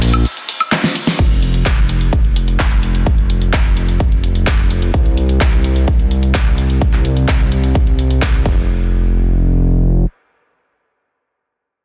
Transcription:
Already playing: A#1
0.02 open hi-hat, ride, shaker
0.14 closed hi-hat, high woodblock, shaker
0.25 closed hi-hat, shaker
0.37 closed hi-hat, shaker
0.49 open hi-hat, ride, shaker
0.60 closed hi-hat, high woodblock, shaker
0.72 snare, clap, closed hi-hat, shaker
0.84 snare, closed hi-hat, shaker
0.95 open hi-hat, ride, shaker
1.07 snare, closed hi-hat, shaker
1.19 F1, kick, closed hi-hat, crash
1.31 closed hi-hat
1.42 closed hi-hat
1.54 closed hi-hat
1.66 kick, clap, closed hi-hat
1.78 closed hi-hat
1.89 closed hi-hat
2.01 closed hi-hat
2.13 kick, closed hi-hat
2.24 closed hi-hat
2.36 closed hi-hat
2.48 closed hi-hat
2.60 kick, clap, closed hi-hat
2.71 closed hi-hat
2.83 closed hi-hat
2.95 closed hi-hat
3.06 kick, closed hi-hat
3.18 closed hi-hat
3.30 closed hi-hat
3.42 closed hi-hat
3.53 kick, clap, closed hi-hat
3.65 closed hi-hat
3.77 closed hi-hat
3.89 closed hi-hat
4.00 kick, closed hi-hat
4.12 closed hi-hat
4.24 closed hi-hat
4.35 closed hi-hat
4.47 kick, clap, closed hi-hat
4.59 closed hi-hat
4.70 closed hi-hat
4.82 closed hi-hat
4.94 C2, kick, closed hi-hat
5.06 closed hi-hat
5.17 closed hi-hat
5.29 closed hi-hat
5.41 kick, clap, closed hi-hat
5.53 closed hi-hat
5.64 closed hi-hat
5.76 closed hi-hat
5.88 kick, closed hi-hat
5.99 closed hi-hat
6.11 closed hi-hat
6.23 closed hi-hat
6.35 kick, clap, closed hi-hat
6.46 closed hi-hat
6.58 closed hi-hat
6.70 closed hi-hat
6.82 kick, closed hi-hat
6.93 clap, closed hi-hat
7.05 closed hi-hat
7.17 closed hi-hat
7.28 kick, clap, closed hi-hat
7.40 closed hi-hat
7.52 closed hi-hat
7.64 closed hi-hat
7.75 kick, closed hi-hat
7.87 closed hi-hat
7.99 closed hi-hat
8.11 closed hi-hat
8.22 kick, clap, closed hi-hat
8.34 closed hi-hat
8.46 F1, kick

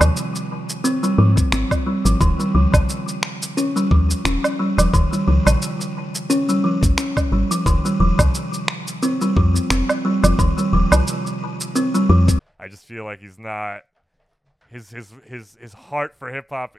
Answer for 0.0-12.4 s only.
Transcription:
0.00 D#2 C3, low woodblock, shaker
0.17 shaker
0.35 shaker
0.69 shaker
0.84 C4, shaker
1.03 G3, shaker
1.18 G#2 F3
1.37 kick, shaker
1.52 G#1 C4, finger snap, shaker
1.71 kick, low woodblock, shaker
1.86 G3
2.05 G#1 F3, shaker
2.21 D#1 D#3, kick, shaker
2.39 G3, shaker
2.55 C#2 F3
2.74 A#1 C#3, kick, low woodblock, shaker
2.89 shaker
3.08 shaker
3.23 finger snap
3.42 shaker
3.57 C#4, shaker
3.76 G3, shaker
3.91 D#2 F3, kick
4.10 shaker
4.25 D#1 C#4, finger snap, shaker
4.44 low woodblock, shaker
4.59 G3
4.78 D#1 F3, low woodblock, shaker
4.94 D#1 D#3, kick, shaker
5.13 G3, shaker
5.28 C#2 F3
5.46 A#1 C#3, low woodblock, shaker
5.62 shaker
5.81 shaker
6.15 shaker
6.30 C#4, shaker
6.49 G3, shaker
6.64 F3
6.83 G#1, kick, shaker
6.98 C#4, finger snap, shaker
7.17 kick, low woodblock, shaker
7.32 G#1 G3
7.51 F3, shaker
7.66 F1 D#3, kick, shaker
7.85 G3, shaker
8.00 D#1 F3
8.19 C2 C3, kick, low woodblock, shaker
8.35 shaker
8.53 shaker
8.68 finger snap
8.87 shaker
9.03 C4, shaker
9.21 G3, shaker
9.37 F2 F3, kick
9.56 shaker
9.70 F1 C4, finger snap, shaker
9.89 low woodblock, shaker
10.05 G3
10.24 F1 F3, low woodblock, shaker
10.39 F1 D#3, kick, shaker
10.58 G3, shaker
10.73 D#1 F3
10.92 C2 C3, low woodblock, shaker
11.07 shaker
11.26 shaker
11.61 shaker
11.75 C4, shaker
11.94 G3, shaker
12.09 F2 F3
12.28 kick, shaker

